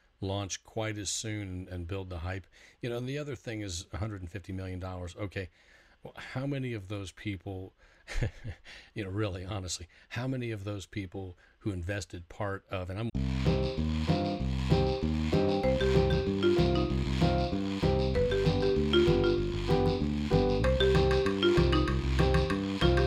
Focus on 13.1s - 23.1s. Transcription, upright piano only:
\new Staff \with { instrumentName = "Upright piano" } { \time 4/4 \key c \minor \tempo 4 = 192 r4 <c' ees' g'>8 r4. <c' ees' f'>8 r8 | r4 <c' ees' g'>8 r4. <c' ees' g' ees''>8 g''8 | r4 <c' ees' g'>8 r4. <c' ees' f'>8 r8 | r4 <c' ees' f'>8 r4. <c' ees' g'>8 r8 |
r4 <b d' g'>8 r4. <b d' g'>8 r8 | r4 <b d' g'>8 r4. <b d' g'>8 r8 | r4 <c' ees' g'>8 r4. <c' ees' g'>8 r8 | r4 <c' ees' g'>8 r4. <c' ees' f'>8 r8 | }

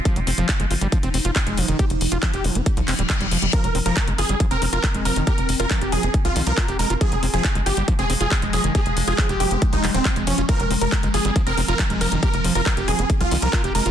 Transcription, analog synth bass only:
\new Staff \with { instrumentName = "Analog synth bass" } { \clef bass \time 4/4 \key f \minor \tempo 4 = 138 r16 f,,16 f,,16 f,,16 r16 g,,16 g,,16 g,,16 r16 f,,16 f,,16 f,,16 r16 f,,16 f,,16 f,,16 | r16 f,,16 f,,16 f,,16 r16 f,,16 f,,16 f,,16 r16 c,16 f,,16 ees,,16 r16 f,,16 f,,16 f,,16 | r16 f,,16 f,,16 f,,16 r16 g,,16 g,,16 g,,16 r16 f,,16 f,,16 f,,16 r16 f,,16 f,,16 f,,16 | r16 f,,16 f,,16 f,,16 r16 f,,16 f,,16 f,,16 r16 c,16 c,16 c,16 r16 f,,16 f,,16 f,,16 |
r16 f,,16 f,,16 f,,16 r16 g,,16 g,,16 g,,16 r16 f,,16 f,,16 f,,16 r16 f,,16 f,,16 f,,16 | r16 f,,16 f,,16 f,,16 r16 f,,16 f,,16 f,,16 r16 c,16 f,,16 ees,,16 r16 f,,16 f,,16 f,,16 | r16 f,,16 f,,16 f,,16 r16 g,,16 g,,16 g,,16 r16 f,,16 f,,16 f,,16 r16 f,,16 f,,16 f,,16 | r16 f,,16 f,,16 f,,16 r16 f,,16 f,,16 f,,16 r16 c,16 c,16 c,16 r16 f,,16 f,,16 f,,16 | }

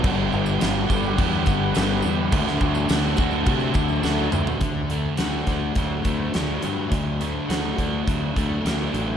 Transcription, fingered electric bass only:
\new Staff \with { instrumentName = "Fingered electric bass" } { \clef bass \time 4/4 \key d \major \tempo 4 = 104 g,,8 g,,8 g,,8 g,,8 e,8 g,,8 g,,8 e,8 | d,8 d,8 d,8 d,8 c8 d,8 d,8 d,8 | d,4 d,8 d,8 d,8 d,8 d,8 g,8 | d,4 d,8 d,8 d,8 d,8 d,8 a,,8 | }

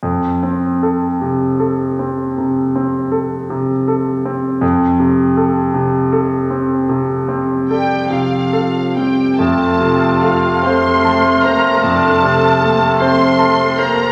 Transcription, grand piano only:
\new Staff \with { instrumentName = "Grand piano" } { \time 12/8 \key f \major \tempo 4. = 52 f,8 c'8 a'8 c8 a'8 c'8 c8 c'8 a'8 c8 a'8 c'8 | f,8 c8 a'8 c8 a'8 c'8 c8 c'8 a'8 c8 a'8 c'8 | f,8 c8 a'8 c''8 a''8 c''8 f,8 c8 a'8 c''8 a''8 c''8 | }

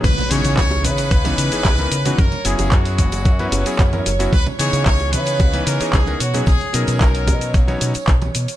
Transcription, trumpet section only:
\new Staff \with { instrumentName = "Trumpet section" } { \time 4/4 \key cis \dorian \tempo 4 = 112 b'8 cis''8 cis''8 b'2~ b'8 | ais'8 gis'8 fis'2~ fis'8 r8 | b'8 cis''8 cis''8 b'4 ais'8 gis'8 fis'8 | gis'4 ais'4 r2 | }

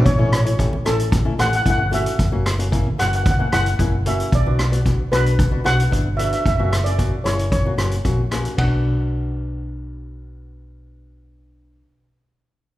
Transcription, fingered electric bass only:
\new Staff \with { instrumentName = "Fingered electric bass" } { \clef bass \time 4/4 \key b \minor \tempo 4 = 113 a,,16 a,,4~ a,,16 a,,4 a,,8 g,,4 | fis,,16 fis,,4~ fis,,16 fis,,4 fis,,8 fis,,4 | b,,16 b,,4~ b,,16 b,,4 b,,8 g,,4 | fis,,16 fis,,4~ fis,,16 fis,,4 fis,,8 ais,,4 |
b,,1~ | b,,1 | }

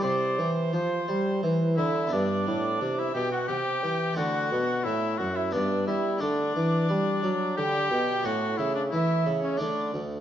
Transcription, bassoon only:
\new Staff \with { instrumentName = "Bassoon" } { \clef bass \time 3/4 \key c \major \tempo 4 = 88 c8 e8 f8 g8 e8 d8 | \key g \major g,8 a,8 c8 b,8 c8 e8 | d8 b,8 a,8 fis,8 g,8 g8 | d8 e8 g8 fis8 d8 b,8 |
a,8 cis8 e8 cis8 d8 d,8 | }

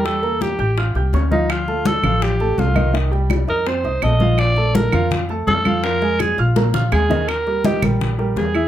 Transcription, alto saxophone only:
\new Staff \with { instrumentName = "Alto saxophone" } { \time 4/4 \key bes \major \tempo 4 = 166 a'4 g'4 r4. ees'8 | f'4 a'4 g'4 f'4 | r4. bes'8 c''4 ees''4 | d''4 bes'4 r4 a'4 |
bes'4 aes'8 r4. aes'4 | bes'4 g'8 r4. aes'4 | }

